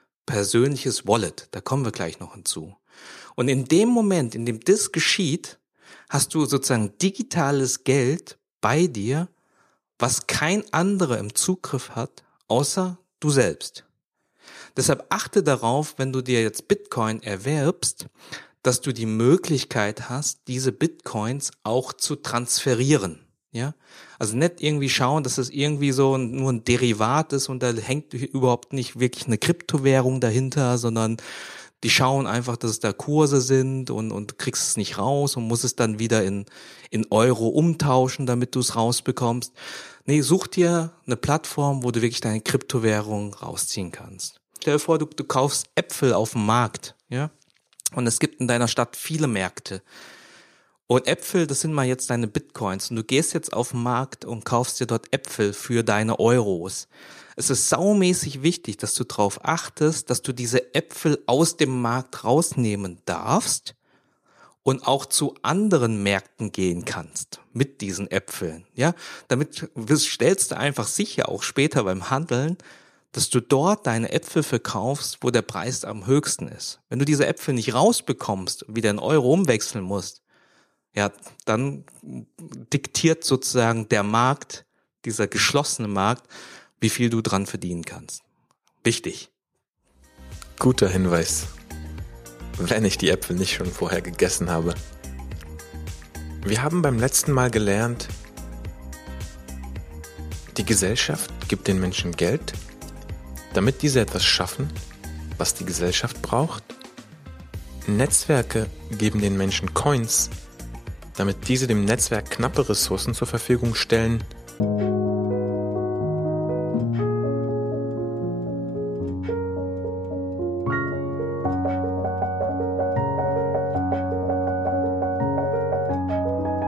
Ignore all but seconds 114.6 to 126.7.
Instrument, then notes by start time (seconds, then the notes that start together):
grand piano
Already playing: G#2 B4
114.81 F#4
115.05 D#4
115.30 B4
115.52 D#4
115.75 F#4
116.01 D#3
116.24 D#4
116.49 B4
116.74 A#2
116.99 G#4
117.23 C#4
117.48 G#4
117.72 C#4
117.97 F4
118.21 F3
118.46 C#4
118.74 G#4
119.00 F#2
119.29 A#4
119.56 C#4
119.84 A#4
120.11 C#4
120.39 F4
120.66 C#3 C#6 F6
120.72 A#6
120.92 C#4
121.19 A#4
121.44 F#2 F#5
121.65 C#5 F#5
121.83 A#4
121.97 C#4
122.04 C#5 F#5
122.22 F#5
122.40 C#5 F#5
122.49 C#4
122.60 A#4
122.79 C#5 F#5
122.96 C#3 A#5
123.18 C#5 F#5
123.24 C#4
123.36 A#4
123.54 C#5 F#5
123.75 F#2 F#5
123.92 C#5 F#5
124.12 A#4
124.23 C#4
124.29 C#5 F#5
124.47 F#5
124.65 C#5 F#5
124.72 C#4
124.83 A#4
125.02 C#5 F#5
125.20 C#3 A#5
125.37 C#5 F#5
125.42 C#4
125.53 A#4
125.72 C#5 F#5
125.89 F#2 G#5
126.09 D#5 G#5
126.25 B4
126.38 D#4
126.45 D#5 G#5
126.62 G#5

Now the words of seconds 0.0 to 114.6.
persönliches Wallet. Da kommen wir gleich noch hinzu. Und in dem Moment, in dem das geschieht, hast du sozusagen digitales Geld bei dir, was kein anderer im Zugriff hat, außer du selbst. Deshalb achte darauf, wenn du dir jetzt Bitcoin erwerbst, dass du die Möglichkeit hast, diese Bitcoins auch zu transferieren. Ja, also nicht irgendwie schauen, dass es irgendwie so nur ein Derivat ist und da hängt überhaupt nicht wirklich eine Kryptowährung dahinter, sondern die schauen einfach, dass es da Kurse sind und, und kriegst es nicht raus und musst es dann wieder in, in Euro umtauschen, damit du es rausbekommst. Nee, such dir eine Plattform, wo du wirklich deine Kryptowährung rausziehen kannst. Stell dir vor, du, du kaufst Äpfel auf dem Markt, ja? Und es gibt in deiner Stadt viele Märkte. Und Äpfel, das sind mal jetzt deine Bitcoins. Und du gehst jetzt auf den Markt und kaufst dir dort Äpfel für deine Euros. Es ist saumäßig wichtig, dass du darauf achtest, dass du diese Äpfel aus dem Markt rausnehmen darfst und auch zu anderen Märkten gehen kannst mit diesen Äpfeln. Ja, damit stellst du einfach sicher auch später beim Handeln, dass du dort deine Äpfel verkaufst, wo der Preis am höchsten ist. Wenn du diese Äpfel nicht rausbekommst wieder in Euro umwechseln musst, ja, dann diktiert sozusagen der Markt, dieser geschlossene Markt, wie viel du dran verdienen kannst. Wichtig. Guter Hinweis. Wenn ich die Äpfel nicht schon vorher gegessen habe. Wir haben beim letzten Mal gelernt, die Gesellschaft gibt den Menschen Geld, damit diese etwas schaffen, was die Gesellschaft braucht. Netzwerke geben den Menschen Coins, damit diese dem Netzwerk knappe Ressourcen zur Verfügung stellen,